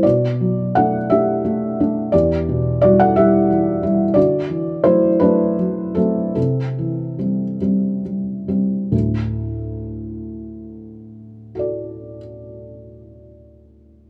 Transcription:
<<
  \new Staff \with { instrumentName = "Felt piano" } { \time 6/8 \key d \mixolydian \tempo 4. = 50 <fis' d''>4 <a' fis''>8 <g' e''>4. | <g' d''>4 <fis' d''>16 <a' fis''>16 <g' e''>4 r8 | <fis' d''>4 <e' c''>8 <d' b'>4 <c' a'>8 | <c' a'>4. r4. |
r2. | <fis' a' d''>2. | }
  \new Staff \with { instrumentName = "Felt piano" } { \clef bass \time 6/8 \key d \mixolydian b,8 fis8 <a d'>8 <a d'>8 a8 <a d'>8 | e,8 b,8 <g e'>8 <g e'>8 e8 <g e'>8 | d8 e8 <fis a>8 <fis a>8 fis8 <fis a>8 | c8 e8 <g c'>8 <g c'>8 g8 <g c'>8 |
<d, a,>2.~ | <d, a,>2. | }
>>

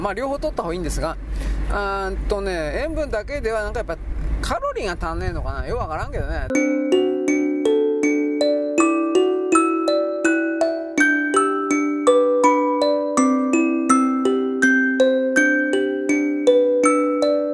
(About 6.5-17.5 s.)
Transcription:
\new Staff \with { instrumentName = "Music box" } { \time 3/4 \key g \major \tempo 4 = 82 << { fis'''2 r4 | d'''4 e'''4 fis'''4 | g'''8 e'''4 d'''8 b''8. r16 | d'''4 e'''4 g'''4 |
g'''2 e'''4 | } \\ { d'8 fis'8 d'8 a'8 d'8 d''8 | e'8 fis'8 e'8 d''8 e'8 e''8 | d'8 g'8 d'8 b'8 d'8 d''8 | c'8 e'8 c'8 g'8 c'8 c''8 |
d'8 g'8 d'8 b'8 d'8 d''8 | } >> }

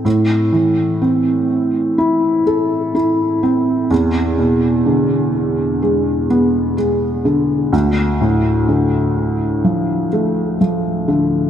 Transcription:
\new Staff \with { instrumentName = "Felt piano" } { \clef bass \time 4/4 \key a \minor \tempo 4 = 62 a,8 e8 c'4 e'8 a'8 e'8 c'8 | e,8 b,8 d4 gis8 b8 gis8 d8 | d,8 a,8 d4 f8 a8 f8 d8 | }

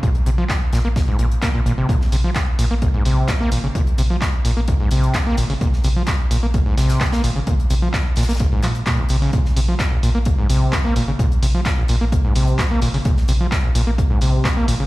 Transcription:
<<
  \new Staff \with { instrumentName = "Acid bass" } { \clef bass \time 4/4 \key bes \minor \tempo 4 = 129 bes,16 r16 c16 f16 r8 bes,16 bes16 bes,,16 aes,16 bes,16 r16 bes16 bes,16 bes,16 c16 | bes,16 r16 c16 f16 r8 bes,16 bes16 bes,,16 aes,16 c8 bes,16 bes16 bes,16 des16 | bes,16 r16 c16 f16 r8 bes,16 bes16 bes,,16 aes,16 c8 bes,16 bes16 bes,16 des16 | bes,16 r16 c16 f16 r8 bes,16 bes16 bes,,16 aes,16 c8 bes,16 bes16 bes,16 des16 |
bes,16 r16 c16 f16 r8 bes,16 bes16 bes,,16 aes,16 f16 r16 bes,16 bes,,16 c16 des16 | bes,16 r16 c16 f16 r16 bes,,16 bes,16 bes16 r16 aes,16 c8 bes,16 bes16 bes,16 des16 | bes,16 r16 c16 f16 r16 bes,,16 bes,16 bes16 r16 aes,16 c8 bes,16 bes16 bes,16 des16 | bes,16 r16 c16 f16 r16 bes,,16 bes,16 bes16 r16 aes,16 c8 bes,16 bes16 bes,16 des16 | }
  \new Staff \with { instrumentName = "Sub bass" } { \clef bass \time 4/4 \key bes \minor r8 bes,,8 r8 bes,,16 bes,,8 r16 bes,,8 r8 aes,,8 | r8 bes,,8 r8 bes,,16 bes,,8 r16 bes,,8 r8 aes,,8 | r8 bes,,8 r8 bes,,16 bes,,8 r16 bes,,8 r8 aes,,8 | r8 bes,,8 r8 bes,,16 bes,,8 r16 bes,,8 r8 aes,,8 |
r8 bes,,8 r8 bes,,16 bes,,8 r16 bes,8 r8 bes,,8 | r8 bes,,8 r8 bes,,16 bes,,8 r16 bes,,8 r8 aes,,8 | r8 bes,,8 r8 bes,,16 bes,,8 r16 bes,,8 r8 aes,,8 | r8 bes,,8 r8 bes,,16 bes,,8 r16 bes,,8 r8 aes,,8 | }
  \new DrumStaff \with { instrumentName = "Drums" } \drummode { \time 4/4 <hh bd>16 hh16 hh8 <hc hh bd sn>8 <hh sn>8 <hh bd sn>8 hh16 hh16 <hc hh bd sn>8 hh8 | <hh bd>16 sn16 <hh hho>8 <hc hh bd sn>8 <hh hho>8 <hh bd>8 <hh hho>8 <hc hh bd sn>8 <hh hho>8 | <hh bd>16 hh16 <hh hho>8 <hc hh bd sn>8 <hh hho>8 <hh bd>8 <hh hho>16 hh16 <hc hh bd sn>8 <hh hho>16 hho16 | <hh bd>16 sn16 <hh hho>8 <hc hh bd sn>8 <hh hho>8 <hh bd>8 <hh hho sn>16 <hh sn>16 <hc hh bd sn>16 <hh sn>16 <hh hho>8 |
<hh bd>16 hh16 <hh hho>8 <hc hh bd sn>8 <hh hho sn>32 <hh sn>32 <hh sn>32 <hh sn>32 <hh bd>8 <hc hh hho>16 hh16 <hc hh bd sn>8 <hh hho>16 hho16 | <hh bd>16 sn16 <hh hho>8 <hc hh bd sn>8 <hh hho>8 <hh bd>8 <hh hho>8 <hc hh bd sn>8 <hh hho>8 | <hh bd>16 hh16 <hh hho>8 <hc hh bd sn>8 <hh hho>8 <hh bd>8 <hh hho>16 hh16 <hc hh bd sn>8 <hh hho>16 hho16 | <hh bd>16 sn16 <hh hho>8 <hc hh bd sn>8 <hh hho>8 <hh bd>8 <hh hho>8 <hc hh bd sn>8 <hh hho>8 | }
>>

